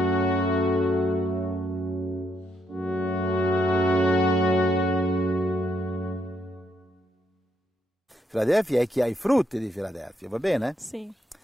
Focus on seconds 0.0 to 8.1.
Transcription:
0.00 2.28 F#2 medium
0.00 2.25 F#3 medium
0.00 2.24 A3 medium
0.00 2.23 C#4 medium
0.00 1.47 F#4 medium
2.69 6.15 F#2 medium
2.69 6.14 F#3 medium
2.69 6.13 A3 medium
2.69 6.14 C#4 medium
2.69 6.14 F#4 medium

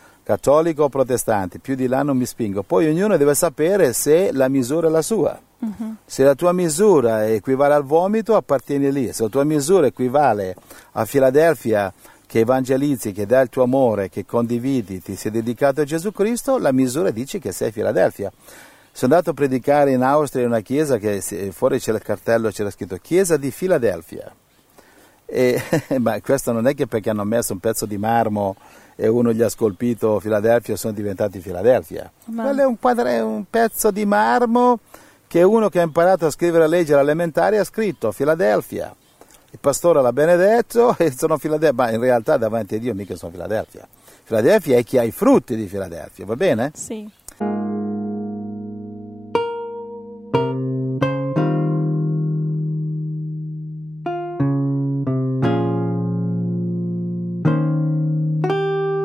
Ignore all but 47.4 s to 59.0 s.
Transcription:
47.40 51.30 G#2 medium
47.40 51.31 G#3 medium
47.40 51.35 A#3 soft
47.40 51.32 F4 medium
47.40 49.34 G#4 medium
49.35 50.33 A#4 loud
50.34 51.00 C3 medium
50.34 50.51 A#4 medium
51.01 51.35 C#3 medium
51.01 55.08 C5 loud
51.36 54.39 D#3 medium
51.36 55.39 G3 medium
51.36 55.39 C4 medium
51.36 54.06 F4 medium
54.06 55.44 F4 soft
54.40 55.06 C#3 medium
55.07 55.42 C3 medium
55.42 57.41 A#2 medium
55.42 57.45 F3 medium
55.42 57.42 C#4 medium
55.42 57.48 F4 medium
55.42 57.42 G#4 medium
57.45 59.04 D#3 medium
57.45 59.04 A#3 soft
57.45 59.04 C#4 soft
57.45 58.49 C5 soft
58.44 58.48 F#4 medium
58.50 59.04 G4 medium

